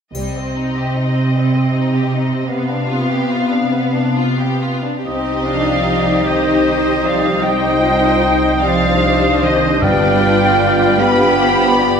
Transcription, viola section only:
0.14 2.47 C4 soft
2.50 4.80 B3 soft
5.05 5.43 C4 soft
5.05 5.83 D#4 soft
5.43 5.85 D4 soft
5.84 7.40 D#4 soft
6.25 7.41 G4 soft
7.42 8.21 D#4 soft
7.42 7.81 G4 soft
7.83 8.22 F4 soft
8.23 8.63 D#4 soft
8.63 11.99 D4 soft
8.63 9.80 G4 soft
9.81 10.21 G4 soft
10.22 10.59 F4 soft
10.60 10.98 F4 soft
10.99 11.99 G4 soft

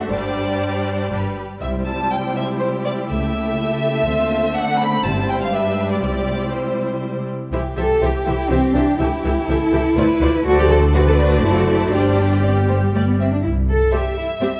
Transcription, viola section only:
0.10 1.09 G3 soft
0.10 1.09 D4 soft
1.11 1.40 G3 soft
1.11 1.19 D4 soft
1.60 3.05 G3 soft
1.60 4.03 E4 soft
3.10 5.01 A3 soft
4.08 5.50 C4 medium
5.05 7.29 G3 medium
5.54 6.00 D4 soft
6.03 7.29 E4 soft
7.53 7.61 E3 soft
7.53 7.61 G4 soft
7.78 7.86 E3 soft
7.78 7.86 G4 soft
8.02 8.10 E3 soft
8.02 8.10 G4 soft
8.26 8.34 E3 soft
8.26 8.34 G4 soft
8.51 8.59 E3 soft
8.51 8.59 G4 soft
8.75 8.83 E3 soft
8.75 8.84 G4 soft
9.00 9.08 E3 soft
9.00 9.08 G4 soft
9.25 9.33 E3 soft
9.25 9.33 G4 soft
9.49 9.57 E3 soft
9.49 9.57 G4 medium
9.72 9.80 E3 soft
9.72 9.80 G4 medium
9.97 10.05 A3 medium
9.97 10.05 F4 medium
10.21 10.29 A3 medium
10.21 10.29 F4 medium
10.45 10.90 A3 medium
10.45 10.91 F#4 medium
10.93 11.91 A3 medium
10.93 11.91 F#4 medium
11.93 12.92 G3 medium
11.93 12.92 G4 medium
12.93 13.23 G3 soft
12.93 13.01 G4 soft
13.92 14.01 G3 soft
13.92 14.00 G4 soft
14.41 14.49 G3 soft
14.41 14.49 G4 soft

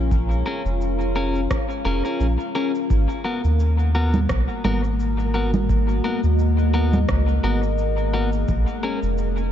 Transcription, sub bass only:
0.00 0.43 A#1 loud
0.65 1.48 F1 medium
1.85 2.03 F1 medium
2.20 2.38 A#1 medium
2.90 3.08 G#1 loud
3.44 4.27 D#2 medium
4.30 4.47 B1 medium
4.65 6.01 G#1 loud
6.24 7.06 D#2 medium
7.09 7.40 C#2 medium
7.44 8.46 G#1 medium
8.48 8.66 A#1 loud
9.03 9.51 F1 medium

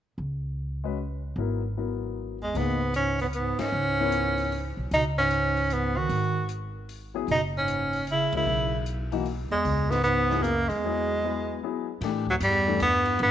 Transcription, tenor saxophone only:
2.43 2.59 G#3 medium
2.57 2.95 B3 medium
2.96 3.19 C#4 medium
3.21 3.27 B3 medium
3.35 3.61 B3 medium
3.60 4.78 C#4 medium
4.93 5.04 D#4 medium
5.18 5.75 C#4 medium
5.73 5.99 B3 medium
5.97 6.50 F#4 medium
7.31 7.42 D#4 medium
7.58 8.06 C#4 medium
8.11 8.33 E4 medium
8.37 8.85 E4 medium
9.52 9.92 G#3 medium
9.90 10.03 B3 medium
10.04 10.43 B3 loud
10.42 10.70 A#3 medium
10.69 11.62 G#3 medium
12.30 12.36 F#3 medium
12.44 12.79 G3 medium
12.82 13.18 B3 loud
13.23 13.31 B3 loud

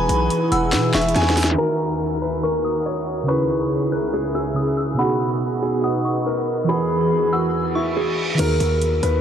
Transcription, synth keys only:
0.00 1.52 E3 medium
0.00 1.54 E4 medium
0.00 1.55 G#4 medium
0.00 1.57 B4 medium
1.54 3.23 D#3 medium
1.54 3.24 D#4 medium
1.60 3.26 F#4 medium
1.60 3.27 A#4 medium
3.23 4.51 C#3 medium
3.23 4.53 C#4 medium
3.30 4.54 E4 medium
3.30 4.56 G#4 medium
4.54 4.98 C#3 medium
4.54 4.98 C#4 soft
4.54 4.99 E4 soft
4.59 5.00 G#4 soft
4.94 6.63 B2 medium
4.94 6.65 B3 medium
5.00 6.66 D#4 medium
5.00 6.68 F#4 medium
6.64 8.33 E3 medium
6.64 8.35 E4 medium
6.71 8.36 G#4 medium
6.71 8.38 B4 medium
8.35 9.20 D#3 medium
8.35 9.20 D#4 medium
8.41 9.20 F#4 medium
8.41 9.20 A#4 medium

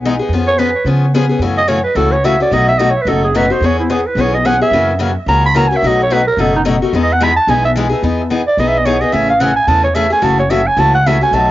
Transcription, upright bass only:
0.00 0.18 B1 medium
0.29 0.74 F2 medium
0.85 1.29 C#3 medium
1.39 1.84 F#2 medium
1.95 2.40 C#2 medium
2.51 2.95 B1 medium
3.05 3.50 F#1 medium
3.60 4.05 E2 medium
4.15 4.60 B1 medium
4.71 5.15 F#2 medium
5.26 5.71 C#2 medium
5.82 6.26 B1 loud
6.37 6.81 F#1 medium
6.93 7.37 E2 medium
7.47 7.91 B1 medium
8.03 8.47 E2 medium
8.57 9.01 B1 medium
9.13 9.57 A1 medium
9.67 10.11 E2 medium
10.22 10.66 F#1 medium
10.77 11.21 C#2 medium
11.31 11.50 B1 medium

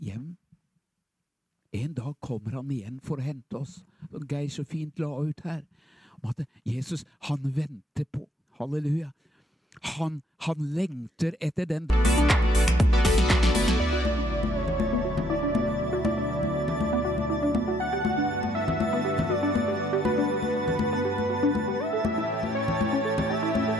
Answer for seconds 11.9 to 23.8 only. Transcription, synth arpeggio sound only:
11.93 12.01 A4 loud
12.05 12.17 F#4 medium
12.18 12.29 D4 medium
12.93 13.01 B3 loud
13.05 13.17 A4 medium
13.30 13.35 F#4 medium
13.43 13.51 D4 loud
13.55 13.63 B3 medium
13.68 13.79 A4 medium
13.93 14.01 F#4 loud
14.05 14.17 E4 medium
14.18 14.29 D4 medium
14.93 15.01 B3 loud
15.05 15.17 F#4 medium
15.30 15.35 E4 medium
15.43 15.51 D4 loud
15.55 15.63 B3 medium
15.68 15.79 F#4 medium
15.93 16.01 F#4 medium
16.05 16.17 E4 medium
16.18 16.29 D4 medium
16.93 17.01 B3 loud
17.05 17.17 F#4 medium
17.30 17.35 E4 medium
17.43 17.51 D4 loud
17.55 17.63 B3 medium
17.68 17.79 F#4 medium
17.93 18.01 G4 loud
18.05 18.17 F#4 medium
18.18 18.29 D4 medium
18.93 19.01 B3 loud
19.05 19.17 G4 medium
19.30 19.35 F#4 medium
19.43 19.51 D4 loud
19.55 19.63 B3 medium
19.68 19.79 G4 medium
19.93 20.01 G4 loud
20.05 20.17 F#4 medium
20.18 20.29 D4 medium
20.93 21.01 B3 loud
21.05 21.17 G4 medium
21.30 21.35 F#4 medium
21.43 21.51 D4 loud
21.55 21.63 B3 medium
21.68 21.79 G4 medium
21.93 22.01 A4 loud
22.05 22.17 G4 medium
22.18 22.29 E4 medium
22.93 23.01 C#4 loud
23.05 23.17 A4 medium
23.30 23.35 G4 medium
23.43 23.51 E4 loud
23.55 23.63 C#4 medium
23.68 23.79 A4 medium

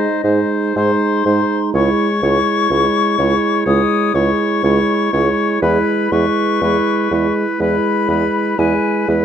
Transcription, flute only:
0.00 0.48 D#5 medium
0.76 1.70 C6 medium
1.75 3.63 C#6 medium
3.67 4.16 D#6 medium
4.15 5.62 C#6 medium
5.63 6.14 B5 medium
6.12 7.34 C#6 medium
7.60 8.60 B5 medium
8.59 9.08 G#5 medium

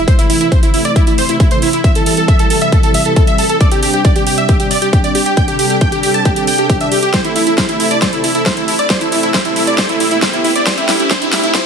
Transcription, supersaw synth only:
0.08 0.15 C5 medium
0.19 0.26 E4 medium
0.30 0.37 E4 medium
0.41 0.48 E4 medium
0.52 0.59 C5 medium
0.63 0.70 E4 medium
0.74 0.81 E4 medium
0.85 0.92 D5 medium
0.96 1.03 E4 medium
1.07 1.14 E4 medium
1.18 1.25 C5 medium
1.29 1.36 E4 medium
1.40 1.47 E4 medium
1.51 1.58 C5 medium
1.63 1.69 E4 medium
1.74 1.80 E4 medium
1.85 1.91 E5 loud
1.96 2.02 A4 medium
2.07 2.13 A4 medium
2.18 2.24 A4 medium
2.29 2.35 E5 medium
2.40 2.46 A4 medium
2.51 2.57 A4 medium
2.62 2.68 E5 loud
2.73 2.79 A4 medium
2.84 2.90 A4 medium
2.94 3.01 E5 medium
3.06 3.12 A4 medium
3.17 3.23 A4 medium
3.28 3.34 E5 medium
3.39 3.45 A4 medium
3.50 3.56 A4 medium
3.61 3.67 D5 medium
3.72 3.78 G4 medium
3.83 3.90 G4 medium
3.94 4.01 G4 medium
4.05 4.12 D5 medium
4.16 4.23 G4 medium
4.27 4.34 G4 medium
4.38 4.45 E5 medium
4.49 4.56 G4 medium
4.60 4.67 G4 medium
4.71 4.78 D5 medium
4.82 4.89 G4 medium
4.93 5.00 G4 medium
5.04 5.11 D5 medium
5.15 5.22 G4 medium
5.26 5.33 G4 medium
5.37 5.44 G5 loud
5.48 5.55 G4 medium
5.59 5.66 G4 medium
5.70 5.77 G4 medium
5.81 5.88 G5 medium
5.92 5.99 G4 medium
6.03 6.10 G4 medium
6.14 6.21 A5 medium
6.25 6.32 G4 medium
6.37 6.43 G4 medium
6.48 6.54 G5 medium
6.59 6.65 G4 medium
6.70 6.76 G4 medium
6.81 6.88 E5 medium
6.92 6.98 G4 medium
7.03 7.09 G4 medium
7.14 7.21 C5 medium
7.25 7.32 E4 medium
7.36 7.43 E4 medium
7.47 7.54 E4 medium
7.58 7.65 C5 medium
7.69 7.76 E4 medium
7.80 7.87 E4 medium
7.91 7.98 D5 medium
8.02 8.09 C5 medium
8.13 8.20 E4 medium
8.24 8.31 E4 medium
8.35 8.42 E4 medium
8.46 8.53 C5 medium
8.57 8.64 E4 medium
8.68 8.75 E4 medium
8.79 8.86 D5 medium
8.90 8.97 C5 medium
9.01 9.08 E4 medium
9.12 9.19 E4 medium
9.23 9.30 E4 medium
9.34 9.41 C5 medium
9.45 9.52 E4 medium
9.56 9.63 E4 medium
9.67 9.74 D5 medium
9.78 9.85 C5 medium
9.89 9.96 E4 medium
10.00 10.07 E4 medium
10.11 10.18 E4 medium
10.22 10.29 C5 medium
10.33 10.40 E4 medium
10.44 10.51 E4 medium
10.55 10.62 D5 medium
10.66 10.73 C5 medium
10.77 10.84 E4 medium
10.89 10.96 E4 medium
11.00 11.07 E4 medium
11.11 11.18 C5 loud
11.22 11.29 E4 medium
11.33 11.40 E4 medium
11.44 11.51 E4 medium
11.55 11.62 C5 loud

